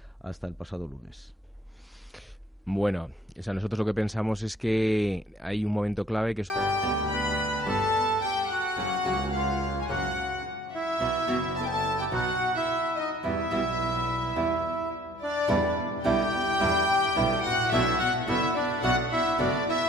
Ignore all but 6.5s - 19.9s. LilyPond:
<<
  \new Staff \with { instrumentName = "Violin section" } { \time 4/4 \key e \minor \tempo 4 = 108 g''4 b''4 a''4 g''8 fis''8~ | fis''4 f''8.~ f''32 gis''32 fis''4 r8 e''8~ | e''4 a''32 g''32 a''8 g''16 fis''8. e''8. dis''8 | e''2. r8 d''8~ |
d''8 r8 g''2~ g''8 fis''8 | e''8 fis''8 e''8 d''8 fis''8 e''8 d''8 e''8 | }
  \new Staff \with { instrumentName = "Bandoneon" } { \time 4/4 \key e \minor << { g''4 b''4 a''4 g''8 fis''8~ | fis''4 f''8.~ f''32 gis''32 fis''4 r8 e''8~ | e''4 a''32 g''32 a''8 g''16 fis''8. e''8. dis''8 | e''2. r8 d''8~ |
d''8 r8 g''2~ g''8 fis''8 | e''8 fis''8 e''8 d''8 fis''8 e''8 d''8 e''8 | } \\ { g'4 b'4 a'4 g'8 fis'8~ | fis'4 f'4 fis'4 r8 e'8~ | e'4 a'16 a'8 g'16 fis'8. e'8. dis'8 | e'2. r8 d'8~ |
d'8 r8 g'2~ g'8 fis'8 | e'8 fis'8 e'8 d'8 fis'8 e'8 d'8 e'8 | } >> }
  \new Staff \with { instrumentName = "Bandoneon" } { \time 4/4 \key e \minor <g b d'>8 <g b d'>4. <g b d'>8 r4. | <fis ais cis'>8 <fis ais cis'>4. <fis ais cis'>8 r4. | <fis b e'>8 <fis b e'>4. <fis b dis'>8 r4. | <g b e'>8 <g b e'>4. <g b e'>8 r4. |
<g d' e'>8 r8 <g d' e'>8 r8 <g d' e'>8 r8 <g d' e'>8 r8 | <a b d'>8 r8 <a b d'>8 r8 <a b d'>8 r8 <a b d'>8 r8 | }
  \new Staff \with { instrumentName = "Nylon-string guitar" } { \clef bass \time 4/4 \key e \minor <b, d g b g'>8 <b, d g b g'>8 r4 <b, d g b g'>8 r4. | <cis fis ais cis' fis'>8 <cis fis ais cis' fis'>8 r4 <cis fis ais cis' fis'>8 r4. | <b, e b e' fis'>8 <b, e b e' fis'>8 r4 <b, fis b dis' fis'>8 r4. | <b, e g b e'>8 <b, e g b e'>8 r4 <b, e g b e'>8 r4. |
<b, d g b e'>8 r8 <b, d g b e'>8 r8 <b, d g b e'>8 r8 <b, d g b e'>8 r8 | <b, d a b fis'>8 r8 <b, d a b fis'>8 r8 <b, d a b fis'>8 r8 <b, d a b fis'>8 r8 | }
  \new Staff \with { instrumentName = "Double bass" } { \clef bass \time 4/4 \key e \minor g,,8 d,4. g,,8 r4. | fis,,8 cis,4. fis,,8 r4. | b,,8 fis,,4. b,,8 r4. | e,8 b,,4. e,8 r4. |
e,8 r8 b,,8 r8 e,8 r8 b,,8 a,,8 | b,,8 r8 fis,,8 r8 b,,8 r8 fis,,8 r8 | }
>>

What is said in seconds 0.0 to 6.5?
hasta el pasado lunes? Bueno, o sea, nosotros lo que pensamos es que hay un momento clave que es